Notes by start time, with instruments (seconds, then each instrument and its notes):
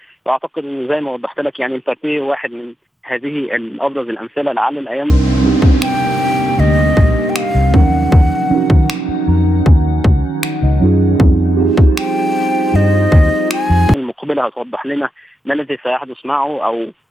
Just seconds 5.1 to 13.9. Already playing: fingered electric bass C2, ambient pad C3 A#3 C4 G4, synth keys G3 C4 D4 D#4, downlifter
5.10 synth keys A#4
5.41 synth keys G3 C4 D4 D#4
5.46 synth keys G4
5.62 muted fingered electric bass stroke, kick
5.82 flute G5, finger snap
6.58 fingered electric bass D2, flute D#5
6.97 fingered electric bass A#1, kick
7.29 flute G5
7.36 flute F5, finger snap
7.54 fingered electric bass C2
7.72 fingered electric bass D#2, ambient pad D#3 C#4 D#4 F#5, synth keys F3 F#3 C#4 D#4, flute F#5, kick
7.77 synth keys A#4
8.12 fingered electric bass D#2, kick
8.49 synth keys F3 C#4 D#4, muted fingered electric bass stroke
8.54 synth keys F#4 A#4
8.70 fingered electric bass D#3, kick
8.90 finger snap
9.08 muted fingered electric bass stroke
9.27 fingered electric bass F2, synth keys A#5
9.66 fingered electric bass D#2, synth keys G#5, kick
10.04 fingered electric bass C#2, synth keys F#5, kick
10.43 synth keys F#5, finger snap
10.62 fingered electric bass C#2, synth keys D#5
10.80 fingered electric bass F#2, synth keys F#3 C#4 D#4 F4
10.85 synth keys G#4
11.18 fingered electric bass F2, ambient pad F3 D#4 F4 C5, synth keys G3 C4 D#4 F4, kick
11.23 synth keys G#4
11.57 synth keys C4 D#4 F4 G4
11.61 synth keys G#4
11.77 muted fingered electric bass stroke, kick
11.97 flute G5, finger snap
12.73 fingered electric bass G2, flute D#5
13.12 fingered electric bass D#2, kick
13.51 flute G#5, finger snap
13.69 fingered electric bass F2
13.88 fingered electric bass D#2, synth keys G3 C4 D#4, kick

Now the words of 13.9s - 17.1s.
المقبلة هتوضح لنا ما الذي سيحدث معه أو